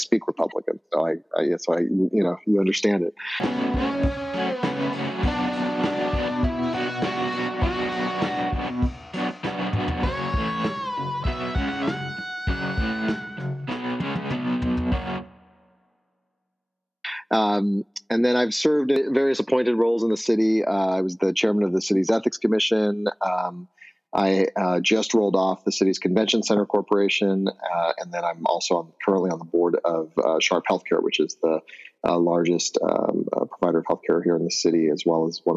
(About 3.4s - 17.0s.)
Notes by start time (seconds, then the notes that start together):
3.43 F#2 C#3 F#3 A3 B3 C#4, snare, crash
3.47 F#4
3.73 F#3 A3 C#4, kick, crash
3.77 F#4
3.91 muted overdriven electric guitar stroke
4.03 kick, crash
4.33 F#3 A3 C#4, crash
4.38 F#4
4.51 B3, muted overdriven electric guitar stroke
4.63 F#2 C#3 F#3 A3 C#4, snare, crash
4.68 F#4
4.80 F#3 A3 C#4 F#4
4.93 F#3 A3 C#4, crash
4.98 F#4
5.08 F#3 A3 C#4 F#4
5.23 B2 F#3 B3 D4 F#4, kick, crash
5.28 D4
5.53 crash
5.69 B3 D4 F#4
5.83 B2 F#3 B3 D4 F#4, snare, crash
6.13 F#3 B3 D4 F#4, kick, crash
6.30 muted overdriven electric guitar stroke
6.43 E4, kick, crash
6.72 F#3 B3 D4 F#4, crash
6.77 F#4
6.89 muted overdriven electric guitar stroke
7.02 B2 F#3 F#4, snare, crash
7.06 B3 D4 F#4
7.18 B3 D4 F#4
7.32 F#3 B3 D4 F#4, crash
7.48 B3 D4 F#4
7.61 B2 F#3 B3 F#4, kick, crash
7.65 D4 F#4
7.92 crash
8.07 B3 D4 F#4
8.22 B2 F#3 B3 D4, snare, crash
8.26 F#4
8.53 F#3 B3 D4 F#4, kick, crash
8.69 muted overdriven electric guitar stroke
8.82 kick, crash
9.13 F#3 B3 D4, crash
9.17 F#4
9.30 muted overdriven electric guitar stroke
9.44 B2 F#3 B3 D4 F#4, snare
9.60 B3 D4 F#4
9.73 F#3 B3, mid tom
9.78 D4 F#4
9.88 F#4, floor tom
9.93 B3 D4
10.03 F#2 C#3 F#3 C#5, kick, crash
10.34 A2 E3, kick
10.38 A3
10.64 muted overdriven electric guitar stroke, snare, open hi-hat
10.89 B4
10.97 F#2 C#3
11.24 B2 F#3 B3 E5, kick, open hi-hat
11.55 C#3 G#3 C#4 F#5, kick
11.69 F#5, snare
11.83 F#5, open hi-hat
11.87 F#2 C#3, snare
12.18 muted overdriven electric guitar stroke
12.47 F#2 C#3 F#3, kick, open hi-hat
12.78 A2 E3 A3, kick
13.08 muted overdriven electric guitar stroke, snare, open hi-hat
13.38 F#2 C#3, snare
13.68 B2 F#3 B3, snare
14.00 C#3 G#3 C#4, high tom
14.15 high tom
14.30 B2 F#3 B3, mid tom
14.62 floor tom
14.77 floor tom
14.92 F#2 C#3 F#3 A#3 C#4 F#4, kick, crash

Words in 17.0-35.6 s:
Um, and then I've served various appointed roles in the city. Uh, I was the chairman of the city's ethics commission. Um, I uh, just rolled off the city's convention center corporation, uh, and then I'm also on, currently on the board of uh, Sharp Healthcare, which is the uh, largest um, uh, provider of healthcare here in the city, as well as one